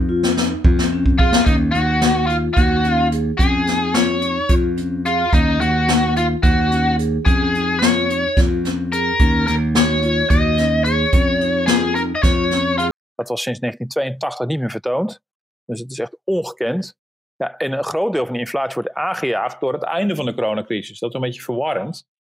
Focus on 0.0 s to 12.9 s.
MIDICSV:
0, 0, Header, 1, 5, 480
1, 0, Start_track
1, 0, Key_signature, -6, "minor"
1, 0, Tempo, 551978
1, 1280, Time_signature, 7, 3, 24, 8
1, 11227, End_track
2, 0, Start_track
2, 0, Title_t, "Lead electric guitar"
2, 0, Program_c, 0, 29
2, 1029, Note_on_c, 0, 65, 81
2, 1262, Note_off_c, 0, 65, 0
2, 1266, Note_on_c, 0, 63, 80
2, 1332, Note_off_c, 0, 63, 0
2, 1492, Note_on_c, 0, 66, 78
2, 1968, Note_off_c, 0, 66, 0
2, 1971, Note_on_c, 0, 65, 72
2, 2040, Note_off_c, 0, 65, 0
2, 2204, Note_on_c, 0, 66, 75
2, 2543, Note_off_c, 0, 66, 0
2, 2543, Note_on_c, 0, 65, 75
2, 2665, Note_off_c, 0, 65, 0
2, 2936, Note_on_c, 0, 68, 70
2, 3429, Note_on_c, 0, 73, 82
2, 3440, Note_off_c, 0, 68, 0
2, 3937, Note_off_c, 0, 73, 0
2, 4399, Note_on_c, 0, 65, 78
2, 4640, Note_off_c, 0, 65, 0
2, 4644, Note_on_c, 0, 63, 80
2, 4874, Note_off_c, 0, 63, 0
2, 4878, Note_on_c, 0, 66, 90
2, 5322, Note_off_c, 0, 66, 0
2, 5366, Note_on_c, 0, 65, 73
2, 5430, Note_off_c, 0, 65, 0
2, 5591, Note_on_c, 0, 66, 80
2, 6039, Note_off_c, 0, 66, 0
2, 6307, Note_on_c, 0, 68, 71
2, 6757, Note_off_c, 0, 68, 0
2, 6772, Note_on_c, 0, 73, 84
2, 7289, Note_off_c, 0, 73, 0
2, 7759, Note_on_c, 0, 70, 77
2, 8224, Note_off_c, 0, 70, 0
2, 8235, Note_on_c, 0, 70, 70
2, 8300, Note_off_c, 0, 70, 0
2, 8494, Note_on_c, 0, 73, 82
2, 8953, Note_off_c, 0, 73, 0
2, 8956, Note_on_c, 0, 75, 93
2, 9426, Note_off_c, 0, 75, 0
2, 9430, Note_on_c, 0, 73, 81
2, 10122, Note_off_c, 0, 73, 0
2, 10142, Note_on_c, 0, 68, 76
2, 10389, Note_off_c, 0, 68, 0
2, 10393, Note_on_c, 0, 70, 71
2, 10442, Note_off_c, 0, 70, 0
2, 10567, Note_on_c, 0, 75, 62
2, 10630, Note_off_c, 0, 75, 0
2, 10633, Note_on_c, 0, 73, 86
2, 11085, Note_off_c, 0, 73, 0
2, 11115, Note_on_c, 0, 65, 72
2, 11181, Note_off_c, 0, 65, 0
2, 11227, End_track
3, 0, Start_track
3, 0, Title_t, "Vibraphone"
3, 0, Program_c, 1, 11
3, 79, Note_on_c, 1, 65, 78
3, 237, Note_off_c, 1, 65, 0
3, 323, Note_on_c, 1, 63, 68
3, 479, Note_off_c, 1, 63, 0
3, 560, Note_on_c, 1, 65, 74
3, 717, Note_off_c, 1, 65, 0
3, 803, Note_on_c, 1, 61, 69
3, 959, Note_off_c, 1, 61, 0
3, 1038, Note_on_c, 1, 68, 68
3, 1195, Note_off_c, 1, 68, 0
3, 1274, Note_on_c, 1, 61, 73
3, 1433, Note_off_c, 1, 61, 0
3, 1518, Note_on_c, 1, 63, 66
3, 1675, Note_off_c, 1, 63, 0
3, 1757, Note_on_c, 1, 66, 72
3, 1914, Note_off_c, 1, 66, 0
3, 1997, Note_on_c, 1, 65, 68
3, 2154, Note_off_c, 1, 65, 0
3, 2231, Note_on_c, 1, 66, 66
3, 2390, Note_off_c, 1, 66, 0
3, 2473, Note_on_c, 1, 61, 61
3, 2631, Note_off_c, 1, 61, 0
3, 2715, Note_on_c, 1, 68, 64
3, 2872, Note_off_c, 1, 68, 0
3, 2954, Note_on_c, 1, 61, 75
3, 3111, Note_off_c, 1, 61, 0
3, 3195, Note_on_c, 1, 63, 64
3, 3352, Note_off_c, 1, 63, 0
3, 3430, Note_on_c, 1, 65, 70
3, 3589, Note_off_c, 1, 65, 0
3, 3670, Note_on_c, 1, 63, 64
3, 3829, Note_off_c, 1, 63, 0
3, 3908, Note_on_c, 1, 65, 73
3, 4067, Note_off_c, 1, 65, 0
3, 4145, Note_on_c, 1, 61, 62
3, 4305, Note_off_c, 1, 61, 0
3, 4391, Note_on_c, 1, 68, 62
3, 4549, Note_off_c, 1, 68, 0
3, 4631, Note_on_c, 1, 61, 73
3, 4789, Note_off_c, 1, 61, 0
3, 4869, Note_on_c, 1, 63, 65
3, 5027, Note_off_c, 1, 63, 0
3, 5110, Note_on_c, 1, 66, 76
3, 5268, Note_off_c, 1, 66, 0
3, 5349, Note_on_c, 1, 65, 66
3, 5507, Note_off_c, 1, 65, 0
3, 5590, Note_on_c, 1, 66, 66
3, 5748, Note_off_c, 1, 66, 0
3, 5827, Note_on_c, 1, 61, 64
3, 5986, Note_off_c, 1, 61, 0
3, 6073, Note_on_c, 1, 68, 65
3, 6230, Note_off_c, 1, 68, 0
3, 6309, Note_on_c, 1, 61, 78
3, 6467, Note_off_c, 1, 61, 0
3, 6554, Note_on_c, 1, 63, 68
3, 6711, Note_off_c, 1, 63, 0
3, 6796, Note_on_c, 1, 65, 74
3, 6952, Note_off_c, 1, 65, 0
3, 7039, Note_on_c, 1, 63, 64
3, 7195, Note_off_c, 1, 63, 0
3, 7276, Note_on_c, 1, 65, 68
3, 7433, Note_off_c, 1, 65, 0
3, 7512, Note_on_c, 1, 61, 62
3, 7670, Note_off_c, 1, 61, 0
3, 7759, Note_on_c, 1, 68, 63
3, 7915, Note_off_c, 1, 68, 0
3, 7999, Note_on_c, 1, 61, 75
3, 8155, Note_off_c, 1, 61, 0
3, 8241, Note_on_c, 1, 63, 67
3, 8397, Note_off_c, 1, 63, 0
3, 8484, Note_on_c, 1, 66, 71
3, 8639, Note_off_c, 1, 66, 0
3, 8719, Note_on_c, 1, 65, 63
3, 8876, Note_off_c, 1, 65, 0
3, 8960, Note_on_c, 1, 66, 67
3, 9116, Note_off_c, 1, 66, 0
3, 9202, Note_on_c, 1, 61, 61
3, 9358, Note_off_c, 1, 61, 0
3, 9440, Note_on_c, 1, 68, 66
3, 9597, Note_off_c, 1, 68, 0
3, 9677, Note_on_c, 1, 61, 72
3, 9835, Note_off_c, 1, 61, 0
3, 9918, Note_on_c, 1, 63, 66
3, 10076, Note_off_c, 1, 63, 0
3, 10156, Note_on_c, 1, 65, 75
3, 10315, Note_off_c, 1, 65, 0
3, 10398, Note_on_c, 1, 63, 66
3, 10556, Note_off_c, 1, 63, 0
3, 10643, Note_on_c, 1, 65, 69
3, 10800, Note_off_c, 1, 65, 0
3, 10881, Note_on_c, 1, 61, 62
3, 11039, Note_off_c, 1, 61, 0
3, 11125, Note_on_c, 1, 68, 66
3, 11227, Note_off_c, 1, 68, 0
3, 11227, End_track
4, 0, Start_track
4, 0, Title_t, "Picked electric bass"
4, 0, Program_c, 2, 34
4, 0, Note_on_c, 2, 41, 92
4, 452, Note_off_c, 2, 41, 0
4, 561, Note_on_c, 2, 41, 80
4, 1198, Note_off_c, 2, 41, 0
4, 1274, Note_on_c, 2, 39, 75
4, 1489, Note_off_c, 2, 39, 0
4, 1519, Note_on_c, 2, 39, 71
4, 2155, Note_off_c, 2, 39, 0
4, 2235, Note_on_c, 2, 39, 84
4, 2872, Note_off_c, 2, 39, 0
4, 2949, Note_on_c, 2, 41, 84
4, 3801, Note_off_c, 2, 41, 0
4, 3907, Note_on_c, 2, 41, 73
4, 4548, Note_off_c, 2, 41, 0
4, 4637, Note_on_c, 2, 39, 71
4, 4848, Note_off_c, 2, 39, 0
4, 4873, Note_on_c, 2, 39, 73
4, 5511, Note_off_c, 2, 39, 0
4, 5598, Note_on_c, 2, 39, 87
4, 6234, Note_off_c, 2, 39, 0
4, 6315, Note_on_c, 2, 41, 86
4, 7166, Note_off_c, 2, 41, 0
4, 7282, Note_on_c, 2, 41, 75
4, 7917, Note_off_c, 2, 41, 0
4, 8000, Note_on_c, 2, 39, 75
4, 8211, Note_off_c, 2, 39, 0
4, 8248, Note_on_c, 2, 39, 72
4, 8882, Note_off_c, 2, 39, 0
4, 8963, Note_on_c, 2, 39, 79
4, 9600, Note_off_c, 2, 39, 0
4, 9680, Note_on_c, 2, 41, 85
4, 10533, Note_off_c, 2, 41, 0
4, 10639, Note_on_c, 2, 41, 79
4, 11227, Note_off_c, 2, 41, 0
4, 11227, End_track
5, 0, Start_track
5, 0, Title_t, "Drums"
5, 202, Note_on_c, 9, 38, 56
5, 289, Note_off_c, 9, 38, 0
5, 323, Note_on_c, 9, 38, 64
5, 410, Note_off_c, 9, 38, 0
5, 560, Note_on_c, 9, 36, 90
5, 647, Note_off_c, 9, 36, 0
5, 684, Note_on_c, 9, 38, 69
5, 771, Note_off_c, 9, 38, 0
5, 919, Note_on_c, 9, 36, 67
5, 1006, Note_off_c, 9, 36, 0
5, 1036, Note_on_c, 9, 36, 81
5, 1123, Note_off_c, 9, 36, 0
5, 1153, Note_on_c, 9, 38, 77
5, 1240, Note_off_c, 9, 38, 0
5, 1271, Note_on_c, 9, 42, 62
5, 1274, Note_on_c, 9, 36, 89
5, 1358, Note_off_c, 9, 42, 0
5, 1360, Note_off_c, 9, 36, 0
5, 1517, Note_on_c, 9, 42, 49
5, 1604, Note_off_c, 9, 42, 0
5, 1753, Note_on_c, 9, 38, 94
5, 1753, Note_on_c, 9, 42, 69
5, 1840, Note_off_c, 9, 38, 0
5, 1840, Note_off_c, 9, 42, 0
5, 1996, Note_on_c, 9, 42, 44
5, 2083, Note_off_c, 9, 42, 0
5, 2232, Note_on_c, 9, 36, 88
5, 2234, Note_on_c, 9, 42, 69
5, 2319, Note_off_c, 9, 36, 0
5, 2321, Note_off_c, 9, 42, 0
5, 2469, Note_on_c, 9, 42, 48
5, 2556, Note_off_c, 9, 42, 0
5, 2713, Note_on_c, 9, 42, 51
5, 2800, Note_off_c, 9, 42, 0
5, 2951, Note_on_c, 9, 36, 88
5, 2953, Note_on_c, 9, 42, 69
5, 3038, Note_off_c, 9, 36, 0
5, 3040, Note_off_c, 9, 42, 0
5, 3192, Note_on_c, 9, 38, 29
5, 3192, Note_on_c, 9, 42, 54
5, 3279, Note_off_c, 9, 38, 0
5, 3279, Note_off_c, 9, 42, 0
5, 3429, Note_on_c, 9, 38, 93
5, 3429, Note_on_c, 9, 42, 75
5, 3516, Note_off_c, 9, 38, 0
5, 3516, Note_off_c, 9, 42, 0
5, 3666, Note_on_c, 9, 42, 48
5, 3753, Note_off_c, 9, 42, 0
5, 3904, Note_on_c, 9, 42, 72
5, 3909, Note_on_c, 9, 36, 92
5, 3991, Note_off_c, 9, 42, 0
5, 3996, Note_off_c, 9, 36, 0
5, 4151, Note_on_c, 9, 42, 51
5, 4238, Note_off_c, 9, 42, 0
5, 4394, Note_on_c, 9, 42, 50
5, 4481, Note_off_c, 9, 42, 0
5, 4632, Note_on_c, 9, 36, 94
5, 4634, Note_on_c, 9, 42, 71
5, 4719, Note_off_c, 9, 36, 0
5, 4721, Note_off_c, 9, 42, 0
5, 4879, Note_on_c, 9, 42, 52
5, 4966, Note_off_c, 9, 42, 0
5, 5117, Note_on_c, 9, 38, 97
5, 5117, Note_on_c, 9, 42, 68
5, 5204, Note_off_c, 9, 38, 0
5, 5204, Note_off_c, 9, 42, 0
5, 5359, Note_on_c, 9, 42, 46
5, 5446, Note_off_c, 9, 42, 0
5, 5594, Note_on_c, 9, 36, 91
5, 5595, Note_on_c, 9, 42, 69
5, 5681, Note_off_c, 9, 36, 0
5, 5682, Note_off_c, 9, 42, 0
5, 5839, Note_on_c, 9, 42, 49
5, 5926, Note_off_c, 9, 42, 0
5, 6078, Note_on_c, 9, 42, 52
5, 6165, Note_off_c, 9, 42, 0
5, 6316, Note_on_c, 9, 36, 92
5, 6321, Note_on_c, 9, 42, 67
5, 6403, Note_off_c, 9, 36, 0
5, 6408, Note_off_c, 9, 42, 0
5, 6563, Note_on_c, 9, 42, 50
5, 6650, Note_off_c, 9, 42, 0
5, 6801, Note_on_c, 9, 38, 94
5, 6801, Note_on_c, 9, 42, 74
5, 6888, Note_off_c, 9, 38, 0
5, 6888, Note_off_c, 9, 42, 0
5, 7044, Note_on_c, 9, 42, 50
5, 7131, Note_off_c, 9, 42, 0
5, 7278, Note_on_c, 9, 36, 91
5, 7280, Note_on_c, 9, 38, 29
5, 7280, Note_on_c, 9, 42, 75
5, 7365, Note_off_c, 9, 36, 0
5, 7367, Note_off_c, 9, 38, 0
5, 7367, Note_off_c, 9, 42, 0
5, 7521, Note_on_c, 9, 38, 28
5, 7521, Note_on_c, 9, 42, 54
5, 7608, Note_off_c, 9, 38, 0
5, 7608, Note_off_c, 9, 42, 0
5, 7764, Note_on_c, 9, 42, 55
5, 7850, Note_off_c, 9, 42, 0
5, 7995, Note_on_c, 9, 42, 73
5, 7998, Note_on_c, 9, 36, 89
5, 8082, Note_off_c, 9, 42, 0
5, 8085, Note_off_c, 9, 36, 0
5, 8238, Note_on_c, 9, 42, 54
5, 8325, Note_off_c, 9, 42, 0
5, 8479, Note_on_c, 9, 38, 94
5, 8479, Note_on_c, 9, 42, 72
5, 8566, Note_off_c, 9, 38, 0
5, 8566, Note_off_c, 9, 42, 0
5, 8718, Note_on_c, 9, 42, 51
5, 8805, Note_off_c, 9, 42, 0
5, 8958, Note_on_c, 9, 42, 68
5, 8959, Note_on_c, 9, 36, 90
5, 9045, Note_off_c, 9, 36, 0
5, 9045, Note_off_c, 9, 42, 0
5, 9198, Note_on_c, 9, 38, 27
5, 9198, Note_on_c, 9, 42, 53
5, 9285, Note_off_c, 9, 38, 0
5, 9285, Note_off_c, 9, 42, 0
5, 9436, Note_on_c, 9, 42, 50
5, 9523, Note_off_c, 9, 42, 0
5, 9673, Note_on_c, 9, 42, 67
5, 9678, Note_on_c, 9, 36, 91
5, 9760, Note_off_c, 9, 42, 0
5, 9765, Note_off_c, 9, 36, 0
5, 9920, Note_on_c, 9, 42, 50
5, 10007, Note_off_c, 9, 42, 0
5, 10152, Note_on_c, 9, 38, 93
5, 10152, Note_on_c, 9, 42, 66
5, 10239, Note_off_c, 9, 38, 0
5, 10239, Note_off_c, 9, 42, 0
5, 10400, Note_on_c, 9, 42, 47
5, 10487, Note_off_c, 9, 42, 0
5, 10638, Note_on_c, 9, 36, 88
5, 10638, Note_on_c, 9, 38, 30
5, 10638, Note_on_c, 9, 42, 67
5, 10725, Note_off_c, 9, 36, 0
5, 10725, Note_off_c, 9, 38, 0
5, 10725, Note_off_c, 9, 42, 0
5, 10878, Note_on_c, 9, 38, 30
5, 10878, Note_on_c, 9, 42, 51
5, 10965, Note_off_c, 9, 38, 0
5, 10965, Note_off_c, 9, 42, 0
5, 11121, Note_on_c, 9, 42, 54
5, 11208, Note_off_c, 9, 42, 0
5, 11227, End_track
0, 0, End_of_file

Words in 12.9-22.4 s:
Dat was sinds 1982 niet meer vertoond. Dus het is echt ongekend. Ja, en een groot deel van die inflatie wordt aangejaagd door het einde van de coronacrisis. Dat is een beetje verwarrend.